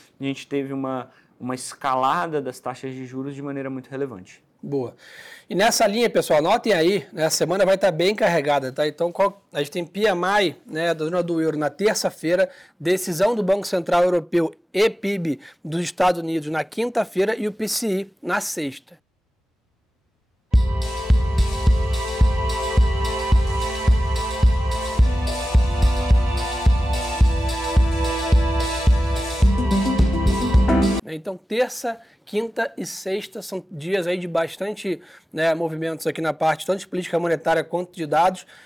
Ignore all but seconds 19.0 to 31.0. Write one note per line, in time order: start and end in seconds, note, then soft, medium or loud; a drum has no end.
20.54 24.95 A3 medium
20.54 24.95 G4 medium
20.54 24.95 C5 medium
20.54 24.95 B5 medium
20.54 kick medium
20.54 tambourine soft
20.82 open hi-hat medium
20.82 tambourine medium
20.97 tambourine soft
21.10 kick loud
21.10 tambourine soft
21.38 kick medium
21.38 open hi-hat loud
21.38 tambourine medium
21.53 tambourine soft
21.66 kick loud
21.66 tambourine soft
21.93 open hi-hat medium
21.93 tambourine medium
22.08 tambourine soft
22.21 kick loud
22.21 tambourine soft
22.49 open hi-hat medium
22.49 tambourine medium
22.63 tambourine soft
22.77 kick loud
22.77 tambourine soft
23.04 open hi-hat loud
23.04 tambourine medium
23.19 tambourine soft
23.32 kick loud
23.32 tambourine soft
23.47 open hi-hat medium
23.60 open hi-hat medium
23.60 tambourine medium
23.75 tambourine soft
23.88 kick loud
23.88 tambourine soft
24.16 open hi-hat medium
24.16 tambourine medium
24.31 tambourine soft
24.43 kick loud
24.43 tambourine soft
24.71 open hi-hat loud
24.71 tambourine medium
24.85 tambourine medium
24.99 27.19 B3 medium
24.99 27.19 F4 medium
24.99 27.19 D5 medium
24.99 29.40 A5 medium
24.99 kick loud
24.99 tambourine soft
25.27 open hi-hat loud
25.27 tambourine medium
25.41 tambourine soft
25.54 kick loud
25.54 tambourine soft
25.82 kick medium
25.82 open hi-hat medium
25.82 tambourine medium
25.96 tambourine medium
26.09 kick loud
26.09 tambourine soft
26.37 open hi-hat loud
26.37 tambourine medium
26.52 tambourine medium
26.65 kick loud
26.65 tambourine soft
26.93 open hi-hat loud
26.93 tambourine medium
27.08 tambourine soft
27.21 29.41 E4 medium
27.21 29.41 B4 medium
27.21 29.41 D5 medium
27.21 kick loud
27.21 tambourine soft
27.49 open hi-hat loud
27.49 tambourine medium
27.64 tambourine soft
27.77 kick loud
27.77 tambourine soft
27.91 open hi-hat medium
28.04 open hi-hat loud
28.04 tambourine medium
28.19 tambourine medium
28.32 kick loud
28.32 tambourine soft
28.60 open hi-hat loud
28.60 tambourine medium
28.74 tambourine medium
28.87 kick loud
28.87 tambourine soft
29.15 open hi-hat loud
29.15 tambourine medium
29.30 tambourine medium
29.42 29.49 G3 medium
29.42 31.00 A3 medium
29.42 31.00 G4 medium
29.42 31.00 C5 medium
29.42 31.00 B5 medium
29.42 kick loud
29.42 closed hi-hat medium
29.42 tambourine soft
29.58 29.61 B3 medium
29.58 closed hi-hat soft
29.71 29.80 G3 loud
29.71 open hi-hat loud
29.71 tambourine medium
29.85 29.89 C4 medium
29.85 closed hi-hat soft
29.85 tambourine soft
29.98 30.05 G3 medium
29.98 kick loud
29.98 snare loud
29.98 closed hi-hat medium
29.98 tambourine soft
30.13 30.17 E4 medium
30.13 closed hi-hat soft
30.26 30.30 G3 medium
30.26 kick soft
30.26 open hi-hat loud
30.26 tambourine medium
30.40 30.47 B3 medium
30.40 closed hi-hat soft
30.40 tambourine medium
30.54 30.58 G3 loud
30.54 kick loud
30.54 closed hi-hat medium
30.54 tambourine soft
30.68 30.78 G3 medium
30.68 30.78 B3 medium
30.68 30.78 C4 medium
30.68 30.75 C4 medium
30.68 30.78 E4 medium
30.68 closed hi-hat soft
30.82 30.91 G3 medium
30.82 open hi-hat loud
30.82 tambourine medium
30.96 closed hi-hat soft